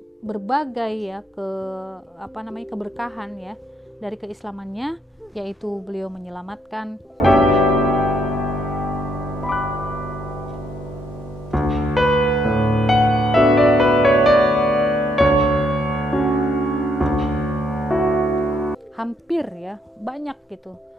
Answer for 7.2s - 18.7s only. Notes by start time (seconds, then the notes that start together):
7.21 G1 B3 D4 F#4 C#5 G5
7.26 G4 E5
9.43 B5
9.49 D6 F#6
11.53 D2
11.97 B4
12.45 A2
12.89 F#5
13.34 A3 B3 D4 F#4 E5
13.57 D5
13.80 B4
14.05 C#5
14.26 D5
15.18 D2 C#5
16.13 C#4 F#4
17.00 D2
17.91 E4 F#4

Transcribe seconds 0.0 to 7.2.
berbagai ya ke apa namanya keberkahan ya dari keislamannya yaitu beliau menyelamatkan